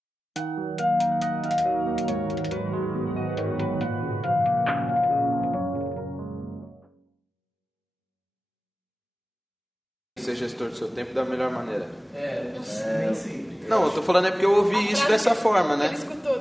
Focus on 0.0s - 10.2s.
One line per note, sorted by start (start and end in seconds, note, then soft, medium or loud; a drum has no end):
0.36 2.07 D#2 medium
0.36 1.42 D#3 medium
0.36 2.07 D#3 medium
0.36 3.78 F#4 medium
0.36 2.07 A#4 medium
0.36 0.85 F#5 loud
0.36 closed hi-hat medium
0.57 1.64 F#3 medium
0.78 1.86 A#3 medium
0.78 1.17 F5 medium
0.78 closed hi-hat medium
1.00 2.08 D#4 medium
1.00 closed hi-hat medium
1.11 1.22 F#5 medium
1.22 2.08 D#5 medium
1.22 1.51 F#5 medium
1.22 closed hi-hat medium
1.44 2.08 D#3 medium
1.44 3.11 F5 medium
1.44 closed hi-hat soft
1.51 closed hi-hat medium
1.58 closed hi-hat medium
1.65 2.08 F#3 medium
1.65 3.16 D#5 medium
1.87 2.08 A#3 medium
1.98 closed hi-hat medium
2.08 3.79 G#2 medium
2.08 3.15 G#2 medium
2.08 3.79 D#3 medium
2.08 3.79 B4 medium
2.08 3.37 C#5 loud
2.08 closed hi-hat medium
2.30 3.37 D#3 medium
2.30 closed hi-hat soft
2.37 closed hi-hat medium
2.44 closed hi-hat medium
2.51 3.58 F#3 medium
2.51 3.59 B4 medium
2.51 closed hi-hat medium
2.73 3.81 G#3 loud
2.95 3.81 B3 medium
3.16 3.81 G#2 medium
3.16 4.95 D#5 medium
3.37 3.81 D#3 medium
3.37 5.28 C#5 medium
3.37 closed hi-hat medium
3.60 3.81 F#3 medium
3.60 5.65 B4 medium
3.60 closed hi-hat medium
3.81 5.52 A#2 medium
3.81 4.88 A#2 medium
3.81 5.52 F3 medium
3.81 5.52 C#4 medium
3.81 5.52 A#4 medium
3.81 4.30 F#5 medium
3.81 closed hi-hat medium
4.03 5.10 C#3 medium
4.24 5.31 F3 medium
4.24 4.62 F5 medium
4.24 closed hi-hat medium
4.46 5.54 A#3 medium
4.46 closed hi-hat medium
4.56 4.67 F#5 medium
4.67 5.54 C#4 medium
4.67 4.95 F#5 medium
4.67 clap loud
4.67 closed hi-hat medium
4.89 5.54 A#2 medium
4.89 6.56 F5 medium
4.89 closed hi-hat soft
4.96 closed hi-hat medium
5.03 closed hi-hat medium
5.11 5.54 C#3 medium
5.11 6.89 D#5 medium
5.32 5.54 F3 medium
5.44 closed hi-hat medium
5.53 6.61 F#2 medium
5.53 7.25 F#2 medium
5.53 7.25 F#3 medium
5.53 7.25 A#3 medium
5.53 7.25 G#4 medium
5.53 6.61 C#5 loud
5.53 closed hi-hat medium
5.75 6.82 C#3 medium
5.75 closed hi-hat medium
5.81 closed hi-hat medium
5.86 closed hi-hat medium
5.92 closed hi-hat medium
5.96 7.04 F#3 medium
5.96 6.89 A#4 medium
5.96 closed hi-hat medium
6.19 7.26 G#3 loud
6.40 7.26 A#3 medium
6.62 7.26 F#2 medium
6.62 8.53 C#5 medium
6.83 7.26 C#3 medium
6.83 7.11 B4 medium
6.83 clap loud
6.83 closed hi-hat medium
7.05 7.26 F#3 medium
7.05 9.17 A#4 medium